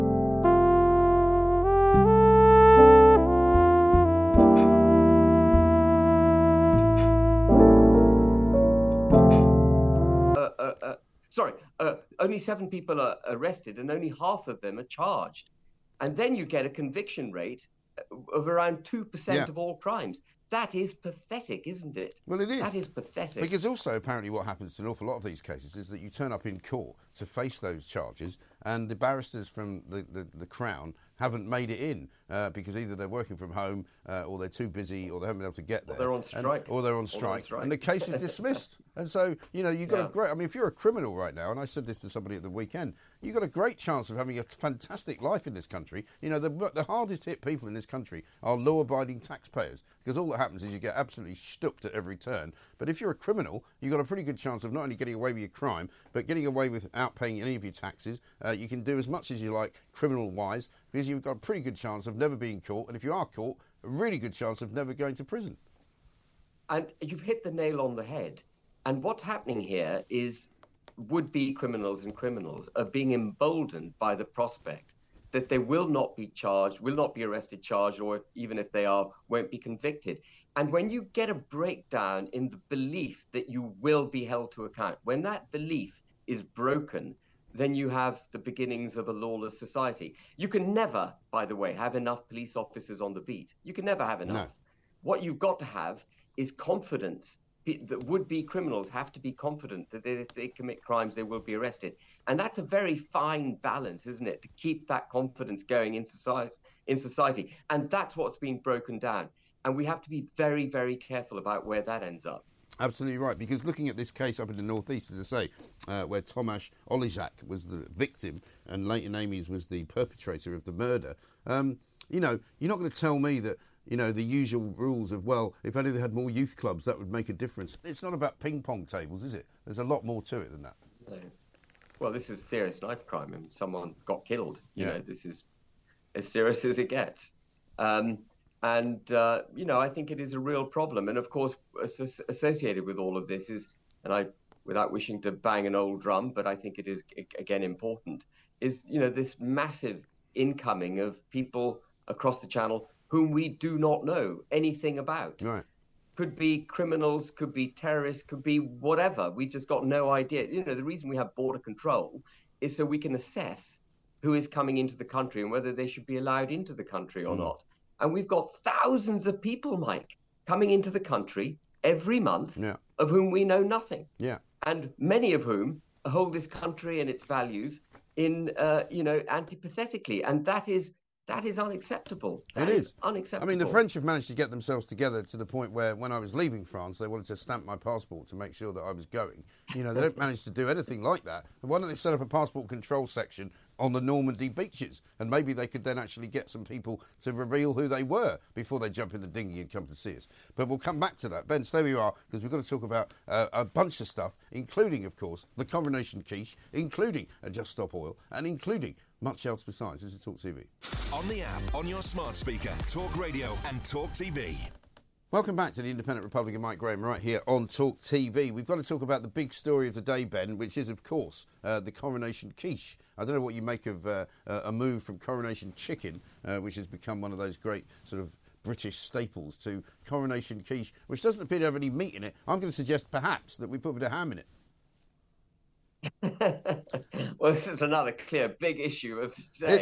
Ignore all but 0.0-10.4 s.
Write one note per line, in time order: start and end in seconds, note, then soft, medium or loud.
0.00 1.92 F1 medium
0.00 4.35 G3 soft
0.00 4.36 A3 soft
0.00 2.75 C4 soft
0.00 4.37 G4 soft
0.00 4.37 E5 soft
0.44 1.65 F4 medium
1.63 2.07 G4 medium
1.94 3.50 C2 medium
2.05 3.18 A4 medium
2.76 4.35 C4 soft
2.76 4.36 D4 soft
2.76 4.37 A4 soft
3.16 3.28 E4 soft
3.27 4.07 F4 medium
3.54 3.92 E2 soft
3.93 4.31 F2 medium
4.05 8.75 E4 medium
4.34 5.50 E2 medium
4.34 6.74 G3 soft
4.34 6.74 A#3 soft
4.38 6.75 D4 soft
4.38 6.75 E4 soft
4.38 6.75 G4 soft
5.53 6.69 E2 medium
6.73 9.06 A1 medium
7.49 9.08 G3 soft
7.49 9.10 A#3 soft
7.54 9.11 C#4 soft
7.54 9.12 E4 soft
7.60 9.14 A4 soft
7.94 8.88 A#4 soft
8.53 9.37 C#5 soft
9.10 10.35 D2 medium
9.10 10.35 C3 soft
9.10 10.35 F3 soft
9.10 10.35 A3 soft
9.10 10.35 G4 soft
9.10 10.35 E5 soft
9.97 10.35 F4 medium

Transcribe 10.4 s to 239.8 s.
Uh, uh, uh sorry, uh, only seven people are arrested, and only half of them are charged and then you get a conviction rate uh, of around 2% yeah. of all crimes. That is pathetic, isn't it? Well, it is. That is pathetic. Because also, apparently, what happens to an awful lot of these cases is that you turn up in court to face those charges, and the barristers from the, the, the Crown haven't made it in uh, because either they're working from home uh, or they're too busy or they haven't been able to get there. Or they're on strike. And, or they're on strike. On strike. And the case is dismissed. and so, you know, you've got yeah. a great, I mean, if you're a criminal right now, and I said this to somebody at the weekend, you've got a great chance of having a fantastic life in this country. You know, the, the hardest hit people in this country are law abiding taxpayers because all that happens is you get absolutely stooped at every turn. But if you're a criminal, you've got a pretty good chance of not only getting away with your crime, but getting away without paying any of your taxes. Uh, Uh, you can do as much as you like criminal wise because you've got a pretty good chance of never being caught, and if you are caught, a really good chance of never going to prison. And you've hit the nail on the head. And what's happening here is would be criminals and criminals are being emboldened by the prospect that they will not be charged, will not be arrested, charged, or even if they are, won't be convicted. And when you get a breakdown in the belief that you will be held to account, when that belief is broken, then you have the beginnings of a lawless society. You can never, by the way, have enough police officers on the beat. You can never have enough. No. What you've got to have is confidence. That would be criminals have to be confident that they, if they commit crimes, they will be arrested. And that's a very fine balance, isn't it, to keep that confidence going in society, in society. And that's what's being broken down. And we have to be very, very careful about where that ends up. Absolutely right, because looking at this case up in the northeast, as I say, uh, where Tomasz Oleszak was the victim and Leighton Amies was the perpetrator of the murder, um, you know, you're not going to tell me that you know the usual rules of well, if only they had more youth clubs, that would make a difference. It's not about ping pong tables, is it? There's a lot more to it than that. No. Well, this is serious knife crime, and someone got killed. You yeah. know, this is as serious as it gets. Um, and, uh, you know, I think it is a real problem. And of course, associated with all of this is, and I, without wishing to bang an old drum, but I think it is, again, important, is, you know, this massive incoming of people across the channel whom we do not know anything about. Right. Could be criminals, could be terrorists, could be whatever. We've just got no idea. You know, the reason we have border control is so we can assess who is coming into the country and whether they should be allowed into the country or not. And we've got thousands of people, Mike, coming into the country every month Yeah. of whom we know nothing Yeah. and many of whom hold this country and its values in, uh, you know, antipathetically, and that is that is unacceptable. That It is I unacceptable. I mean, the French have managed to get themselves together to the point where, when I was leaving France, they wanted to stamp my passport to make sure that I was going. You know, they don't manage to do anything like that. Why don't they set up a passport control section on the Normandy beaches, and maybe they could then actually get some people to reveal who they were before they jump in the dinghy and come to see us. But we'll come back to that. Ben, stay where you are because we've got to talk about uh, a bunch of stuff, including, of course, the coronation quiche, including a Just Stop Oil, and including much else besides. This is Talk TV. On the app, on your smart speaker, Talk Radio and Talk TV. Welcome back to the Independent Republican Mike Graham right here on Talk TV. We've got to talk about the big story of the day, Ben, which is, of course, uh, the coronation quiche. I don't know what you make of uh, uh, a move from coronation chicken, uh, which has become one of those great sort of British staples, to coronation quiche, which doesn't appear to have any meat in it. I'm going to suggest perhaps that we put a bit of ham in it. well, this is another clear big issue of today.